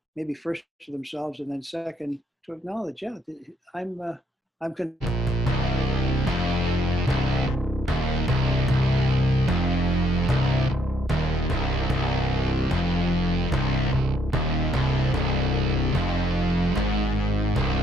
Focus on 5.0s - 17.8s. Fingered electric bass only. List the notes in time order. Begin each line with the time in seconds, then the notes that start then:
5.05 A#1
5.46 C1
6.27 F1
7.08 C1
7.47 C1
7.88 D#1
8.28 C1
8.69 C1
9.48 F1
10.29 C1
10.70 C1
11.10 D#1
11.50 C1
11.89 C1
12.71 F1
13.51 C1
13.91 C1
14.33 D#1
14.73 C1
15.14 C1
15.94 F1
16.75 G#1
17.56 C1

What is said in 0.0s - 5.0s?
maybe first to themselves and then second to acknowledge, yeah, I'm uh, I'm